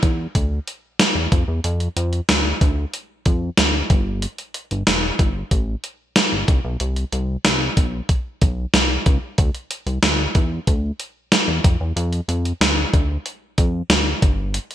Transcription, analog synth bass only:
0.03 E2
0.35 D2
1.15 E2
1.32 F2
1.48 E2
1.64 F2
1.97 F2
2.29 D2
2.61 D2
3.26 F2
3.59 D2
3.90 G1
4.71 G1
4.87 E1
5.19 G1
5.51 A1
6.32 G1
6.48 C2
6.65 B1
6.80 C2
7.12 C2
7.45 C2
7.77 B1
8.42 B1
8.74 C2
9.06 C#2
9.38 D2
9.87 C2
10.03 D2
10.35 E2
10.68 D2
11.48 E2
11.65 F2
11.80 E2
11.96 F2
12.28 F2
12.61 D2
12.94 D2
13.58 F2
13.90 D2
14.22 G1

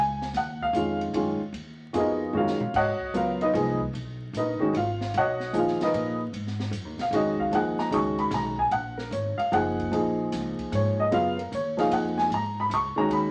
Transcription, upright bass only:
Already playing: C#2
0.34 D#2
0.73 F2
1.13 F#2
1.41 muted upright bass stroke
1.53 D#2
1.94 F2
2.33 F#2
2.59 muted upright bass stroke
2.74 G#2
3.00 muted upright bass stroke
3.14 C#2
3.54 C2
3.93 B1
4.33 A#1
4.59 muted upright bass stroke
4.73 G#1
5.14 B1
5.53 D#2
5.94 A#2
6.33 G#2
6.71 F#2
6.85 D#2
6.98 B1
7.11 F2
7.51 D#2
7.78 muted upright bass stroke
7.91 C#2
8.31 B1
8.71 A#1
9.11 G#1
9.38 muted upright bass stroke
9.52 F#1
9.91 A#1
10.33 C#2
10.59 muted upright bass stroke
10.72 G#2
11.12 F#2
11.52 D#2
11.91 F2
12.30 G#2
12.70 C#2
12.97 muted upright bass stroke
13.09 D#2

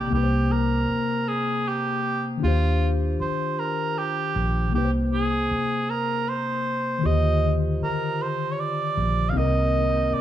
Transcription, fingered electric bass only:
0.12 C2
0.90 muted fingered electric bass stroke
2.43 D#2
3.20 muted fingered electric bass stroke
4.36 A#1
4.74 C2
5.51 muted fingered electric bass stroke
7.05 D#2
7.81 muted fingered electric bass stroke
8.97 A#1
9.36 C2
10.12 muted fingered electric bass stroke

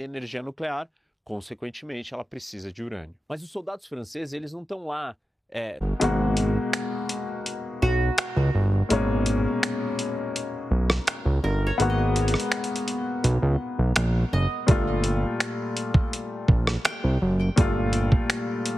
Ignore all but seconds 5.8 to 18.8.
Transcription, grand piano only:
Already playing: B2 G#3 A#3 F#4
6.00 B2 G#3 A#3
6.04 F#4
8.89 A#2 G#3 A#3 C#4
8.95 B2
11.78 G#3 A#3 B3
11.82 F#4
14.67 A#2 G3 A3
14.71 F4
17.56 A#2 G3 A3
17.60 F4

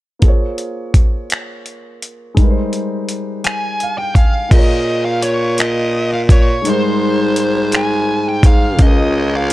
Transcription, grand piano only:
0.19 A#3 F4
0.24 G#4 C5
0.28 C#5
2.34 G#3 D#4
2.39 G3 A#4
2.44 B4
2.50 C5
3.83 F5
4.00 G5
4.18 G#5
4.49 A#3 F4
4.53 G#4 A#4
4.58 C#5
6.62 G#3 D#4
6.66 G3 A#4
6.71 C5
8.76 C#3 C#4
8.81 F4 A#4
8.85 D#5

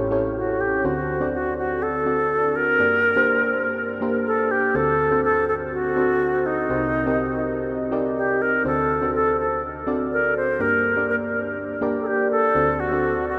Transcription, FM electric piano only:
Already playing: A1 A2 C#4 E4 G4 A4 C#5
0.11 C#4 E4 G4 A4 C#5
0.84 D2 D3 C4 D4 F#4 A4 C5
1.20 C4 D4 F#4 A4 D5
2.06 C4 D4 F#4 A4 D5
2.79 G2 A#3 D4 G4 A#4 D5
3.16 A#3 D4 G4 A#4 C5
4.01 A#3 D4 G4 A#4 C5
4.74 D2 D3 C4 D4 F#4 A4 C5
5.11 C4 D4 F#4 A4 C5
5.96 C4 D4 F#4 A4 C5
6.69 C2 C3 C4 D#4 G4 A#4 C5
7.06 C4 D#4 G4 A#4 D#5
7.91 C4 D#4 G4 A#4 D5
8.64 D2 D3 C4 D4 F#4 A4 C5
9.01 C4 D4 F#4 A4 C5
9.87 C4 D4 F#4 A4 D5
10.60 G2 A#3 D4 G4 A#4 D5
10.96 A#3 D4 G4 A#4 D5
11.81 A#3 D4 G4 A#4 D5
12.55 D2 D3 C4 D4 F#4 A4 C5
12.91 C4 D4 F#4 A4 D5

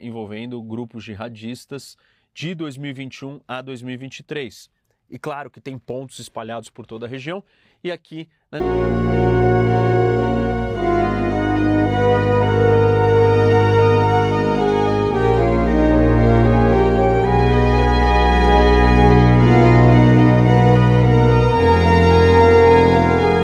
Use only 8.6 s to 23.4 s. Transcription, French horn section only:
Already playing: F#4
10.75 F4
11.31 D#4
11.88 B4
12.44 A#4
14.61 G#4
15.13 G4
15.41 F4
15.68 D#4
16.20 F4
16.47 G#4
16.73 G4
17.28 G#4
19.40 F4
19.92 D#4
20.48 B4
21.02 A#4
23.21 G#4

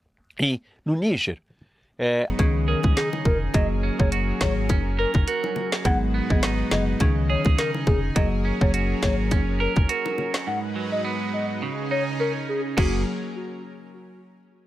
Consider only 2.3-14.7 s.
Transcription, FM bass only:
2.39 C#2
2.84 C#2
3.25 F1
3.54 F#1
4.00 F#1
4.41 G#1
4.70 F#1
5.15 F#1
5.85 G#1
6.30 G#1
6.72 F#1
7.01 C#2
7.46 C#2
7.87 F1
8.16 F#1
8.61 F#1
9.03 G#1
9.31 F#1
9.77 F#1
12.78 F#1

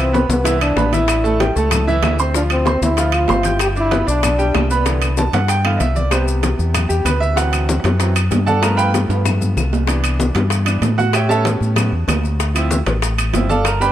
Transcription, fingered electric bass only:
Already playing: C2
0.29 C2
0.76 A1
1.56 C#2
2.02 D2
2.81 D2
3.29 G1
4.08 B1
4.55 C2
5.33 G2
5.80 C2
6.59 E2
6.90 E2
7.05 D2
7.84 F#2
8.31 G2
9.09 G2
9.56 C2
10.35 G2
10.81 A2
11.61 A2
11.92 E2
12.08 D2
12.86 A1
13.34 G1

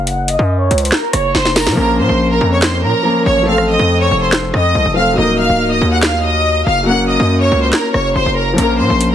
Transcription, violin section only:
0.07 F#5 F#6
0.29 D#5 D#6
0.60 C#5 C#6
0.81 C5 C6
0.92 A#4 A#5
1.13 C#5 C#6
1.35 C5 C6
1.56 A#4 A#5
1.78 A#4 A#5
1.99 C5 C6
2.31 A#4 A#5
2.52 C#5 C#6
2.62 C5 C6
2.83 A#4 A#5
3.26 C#5 C#6
3.48 F5 F6
3.69 D#5 D#6
4.00 C#5 C#6
4.21 C5 C6
4.54 D#5 D#6
4.96 F5 F6
5.18 D#5 D#6
5.39 F5 F6
5.71 D#5 D#6
5.92 F#5 F#6
6.03 F5 F6
6.24 D#5 D#6
6.67 F5 F6
6.88 F#5 F#6
7.10 D#5 D#6
7.41 C#5 C#6
7.62 C5 C6
7.73 A#4 A#5
7.94 C#5 C#6
8.16 C5 C6
8.36 A#4 A#5
8.59 A#4 A#5
8.80 C5 C6

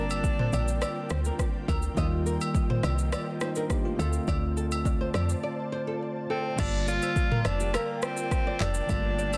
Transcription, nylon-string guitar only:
0.39 C5
0.53 D5
0.82 D5
1.11 C5
1.26 A#4
1.69 A#4
1.97 D#5
2.26 A#4
2.70 C5
2.84 D5
3.13 D5
3.41 C5
3.56 A#4
3.99 A4
4.28 D5
4.57 A4
5.01 C5
5.15 D5
5.43 D5
5.72 C5
5.87 A4
6.30 A4
6.88 D5
7.03 C5
7.32 A#4
7.60 G4
7.74 A#4
8.47 D5
8.61 D5
9.18 D5
9.34 C5

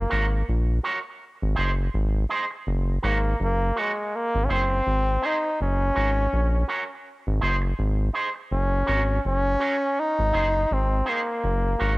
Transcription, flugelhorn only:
Already playing: A#3
3.05 A#3
3.43 A#3
3.79 G#3
4.16 A#3
4.45 C#4
4.52 C4
5.26 D#4
5.62 C#4
8.53 C#4
9.27 C#4
9.99 D#4
10.73 C4
11.09 A#3

